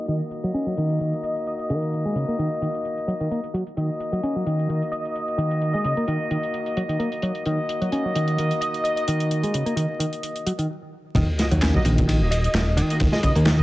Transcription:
0.08 D#3 A#3 D#4 F#4 D#5, closed hi-hat
0.31 closed hi-hat
0.44 F#3, closed hi-hat
0.54 C#4, closed hi-hat
0.66 F#3
0.77 D#3, closed hi-hat
0.90 closed hi-hat
1.00 D#3, closed hi-hat
1.13 closed hi-hat
1.23 D#5, closed hi-hat
1.36 closed hi-hat
1.47 D#5, closed hi-hat
1.59 D#5, closed hi-hat
1.70 D#3, closed hi-hat
1.82 closed hi-hat
1.93 closed hi-hat
2.05 G#3
2.15 C#3, closed hi-hat
2.28 A#3, closed hi-hat
2.39 D#3, closed hi-hat
2.62 D#3, closed hi-hat
2.74 closed hi-hat
2.85 closed hi-hat
2.98 closed hi-hat
3.08 F#3, closed hi-hat
3.20 D#3, closed hi-hat
3.31 A#3, closed hi-hat
3.44 closed hi-hat
3.54 F#3, closed hi-hat
3.67 closed hi-hat
3.77 D#3 A#3 D#4 F#4 D#5, closed hi-hat
4.00 closed hi-hat
4.12 F#3, closed hi-hat
4.23 C#4, closed hi-hat
4.36 F#3
4.46 D#3, closed hi-hat
4.59 closed hi-hat
4.69 D#3, closed hi-hat
4.82 closed hi-hat
4.92 D#5, closed hi-hat
5.05 closed hi-hat
5.16 closed hi-hat
5.28 closed hi-hat
5.38 D#3, closed hi-hat
5.51 closed hi-hat
5.62 closed hi-hat
5.73 G#3 D#5
5.84 C#3 D#5, closed hi-hat
5.97 A#3, closed hi-hat
6.08 D#3, closed hi-hat
6.31 D#3, closed hi-hat
6.43 closed hi-hat
6.54 closed hi-hat
6.66 closed hi-hat
6.77 F#3, closed hi-hat
6.89 D#3, closed hi-hat
6.99 A#3, closed hi-hat
7.12 closed hi-hat
7.22 F#3, closed hi-hat
7.35 closed hi-hat
7.46 D#3 A#3 D#4 F#4 D#5, closed hi-hat
7.69 closed hi-hat
7.81 F#3, closed hi-hat
7.92 C#4, closed hi-hat
8.05 F#3
8.15 D#3, closed hi-hat
8.28 closed hi-hat
8.38 D#3, closed hi-hat
8.51 closed hi-hat
8.61 D#5, closed hi-hat
8.74 closed hi-hat
8.84 D#5, closed hi-hat
8.96 D#5, closed hi-hat
9.08 D#3, closed hi-hat
9.20 closed hi-hat
9.31 closed hi-hat
9.43 G#3, closed hi-hat
9.54 C#3, closed hi-hat
9.66 A#3, closed hi-hat
9.76 D#3, closed hi-hat
9.99 D#3, closed hi-hat
10.13 closed hi-hat
10.23 closed hi-hat
10.36 closed hi-hat
10.46 F#3, closed hi-hat
10.59 D#3, closed hi-hat
11.15 D#1 D#3, kick, closed hi-hat, ride, sub drop
11.39 A#3 D#4 F#4 D#5, snare, closed hi-hat, ride
11.51 D#2 F#3, closed hi-hat
11.62 C#4, snare, clap, closed hi-hat, ride
11.74 F#3 A#3 D#4 F#4 D#5, kick
11.85 A#1 D#3, closed hi-hat, ride
11.98 kick, closed hi-hat
12.07 D#3, closed hi-hat, ride
12.20 D#1 A#3 D#4 F#4 D#5
12.31 D#5, closed hi-hat, ride
12.44 closed hi-hat
12.54 D#1 A#3 D#4 F#4 D#5, snare, clap, closed hi-hat, ride
12.77 D#3, closed hi-hat, ride
12.90 A#3 D#4 F#4 D#5, closed hi-hat, ride
13.00 D#1, kick, closed hi-hat, ride
13.12 G#3 D#5, snare
13.23 C#3 A#3 D#4 F#4 D#5, kick, closed hi-hat, ride
13.35 D#2 A#3, closed hi-hat, ride
13.45 D#3, snare, clap, closed hi-hat, ride
13.59 A#3 D#4 F#4 D#5, kick

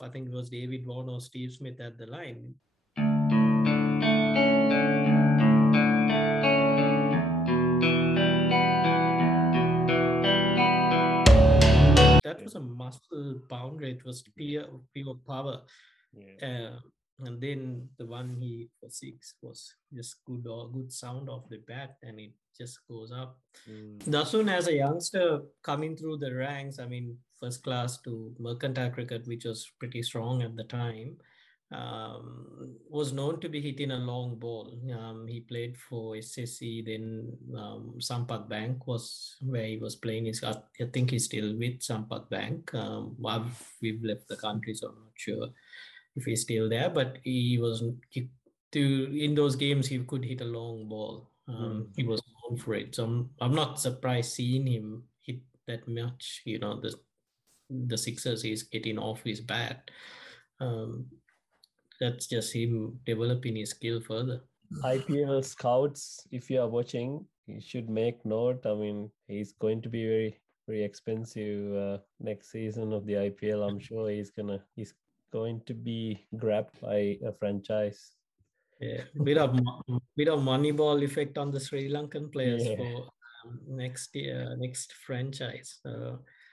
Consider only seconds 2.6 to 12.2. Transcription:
2.97 D2
3.31 A2
3.66 D3
4.02 A3
4.36 C#4
4.71 D3
5.06 D2
5.40 A2
5.74 D3
6.10 A3
6.43 C#4
6.78 D3
7.13 E2
7.48 B2
7.82 E3
8.16 G3
8.51 B3
8.85 E3
9.20 E2
9.54 B2
9.89 E3
10.24 G3
10.57 B3
10.91 E3
11.25 D1 D2 C#3 D3 F#3 A3 F#4 C#5, kick, ride
11.61 A3, ride
11.96 F#4 B4, ride

